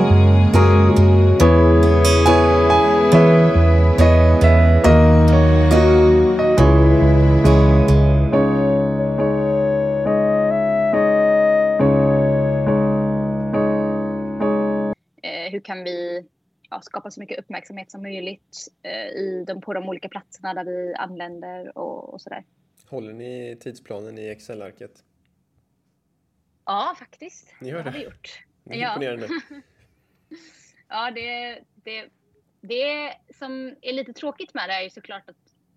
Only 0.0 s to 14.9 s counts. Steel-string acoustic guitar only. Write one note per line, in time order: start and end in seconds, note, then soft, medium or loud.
0.00 1.39 F#3 medium
0.00 0.52 A#3 medium
0.00 0.54 C#4 medium
0.00 0.54 G#4 medium
0.54 0.95 A#3 medium
0.54 1.49 C#4 medium
0.54 1.49 G#4 soft
0.96 1.48 A#3 medium
1.40 4.85 E3 medium
1.83 2.04 B3 medium
2.04 2.25 C#4 soft
2.26 3.10 B3 medium
2.26 3.98 C#4 medium
2.26 3.99 G#4 medium
3.12 3.97 B3 medium
3.98 4.40 B3 medium
3.98 4.94 C#4 medium
3.98 4.94 G#4 medium
4.41 4.84 B3 medium
4.84 5.70 A#3 medium
5.28 5.70 D#4 medium
5.71 6.67 A#3 medium
5.71 6.67 D#4 medium
5.71 6.67 F#4 medium
6.58 8.41 E3 medium
7.45 7.87 G#3 soft
7.45 8.41 C#4 soft
7.45 8.42 G#4 medium
7.88 8.41 G#3 medium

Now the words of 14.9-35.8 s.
Eh, hur kan vi ja, skapa så mycket uppmärksamhet som möjligt eh, i de, på de olika platserna där vi anländer och, och sådär. Håller ni tidsplanen i Excel-arket? Ja, faktiskt. Ni gör det? det har vi gjort. Det är imponerande. ja, det, det, det som är lite tråkigt med det är ju såklart att